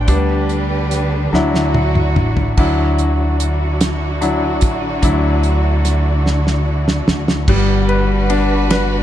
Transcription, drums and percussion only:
0.08 kick, closed hi-hat
0.49 closed hi-hat
0.91 snare, closed hi-hat
1.34 snare
1.54 snare
1.74 high tom
1.95 mid tom
2.16 mid tom
2.37 floor tom
2.57 kick, crash
2.98 closed hi-hat
3.40 closed hi-hat
3.81 snare, closed hi-hat
4.22 closed hi-hat
4.61 kick, closed hi-hat
5.03 kick, closed hi-hat
5.43 closed hi-hat
5.85 snare, closed hi-hat
6.26 snare
6.47 snare
6.88 snare
7.08 snare
7.28 snare
7.48 kick, crash
7.89 ride
8.30 ride
8.70 snare, ride

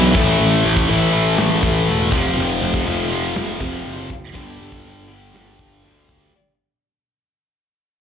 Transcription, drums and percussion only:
0.15 kick
0.39 open hi-hat
0.77 kick
0.88 open hi-hat
1.37 snare, open hi-hat
1.63 kick
1.87 open hi-hat
2.12 kick
2.36 open hi-hat
2.74 kick
2.86 open hi-hat
3.35 snare, open hi-hat
3.61 kick
3.85 open hi-hat
4.10 kick
4.34 kick, open hi-hat
4.72 kick
4.85 open hi-hat
5.35 snare, open hi-hat
5.59 kick
5.85 open hi-hat
6.09 kick

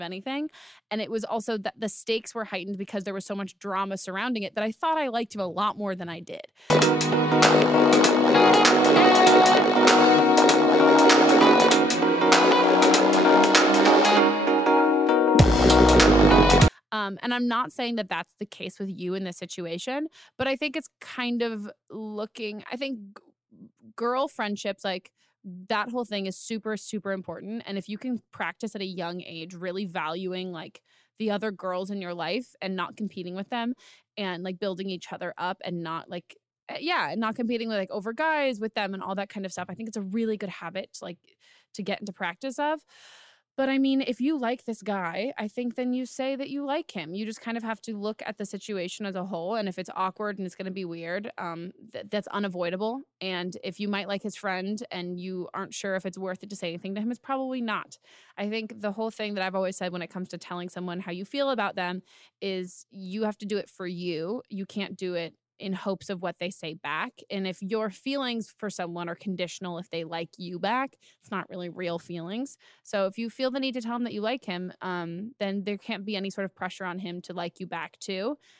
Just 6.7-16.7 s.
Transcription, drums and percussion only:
6.70 closed hi-hat
6.82 kick, closed hi-hat
7.01 closed hi-hat
7.12 kick
7.43 clap, closed hi-hat
7.62 kick
7.93 cross-stick, closed hi-hat
8.04 kick, closed hi-hat
8.54 kick, closed hi-hat
8.65 clap, closed hi-hat
8.84 closed hi-hat
9.15 closed hi-hat
9.27 closed hi-hat
9.46 closed hi-hat
9.57 kick
9.88 clap, closed hi-hat
10.19 kick
10.37 closed hi-hat
10.49 kick, closed hi-hat
10.99 closed hi-hat
11.10 clap, closed hi-hat
11.29 closed hi-hat
11.41 cross-stick
11.60 closed hi-hat
11.71 kick, closed hi-hat
11.90 closed hi-hat
12.02 kick
12.33 clap, closed hi-hat
12.52 kick
12.82 cross-stick, closed hi-hat
12.94 kick, closed hi-hat
13.13 closed hi-hat
13.44 kick, closed hi-hat
13.55 clap, closed hi-hat
13.74 closed hi-hat
13.86 cross-stick, clap
14.05 closed hi-hat
15.39 kick, closed hi-hat, crash
15.70 tambourine
15.89 closed hi-hat
16.00 clap, closed hi-hat
16.50 closed hi-hat
16.61 kick, closed hi-hat

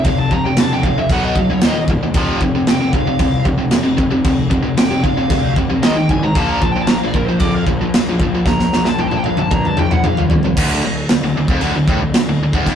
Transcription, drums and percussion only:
0.04 kick, crash
0.31 kick
0.57 snare, crash
0.83 kick
1.10 kick, crash
1.36 kick
1.61 snare, crash
1.88 kick
2.14 kick, crash
2.41 kick
2.67 snare, crash
2.93 kick
3.19 kick, crash
3.45 kick
3.71 snare, crash
3.98 kick
4.25 kick, crash
4.51 kick
4.77 snare, crash
5.04 kick
5.30 kick, crash
5.56 kick
5.83 snare, crash
6.09 kick
6.35 kick, crash
6.62 kick
6.87 snare, crash
7.14 kick
7.40 kick, crash
7.67 kick
7.94 snare, crash
8.20 kick
8.46 kick, snare
8.59 snare
8.73 snare
8.85 snare
8.99 high tom
9.11 high tom
9.24 high tom
9.37 mid tom
9.51 kick, mid tom
9.65 mid tom
9.77 mid tom
9.91 mid tom
10.04 mid tom
10.17 floor tom
10.30 floor tom
10.43 floor tom
10.57 kick, crash
11.09 snare, crash
11.48 kick
11.61 crash
11.88 kick
12.14 snare, crash
12.53 kick
12.67 kick, crash

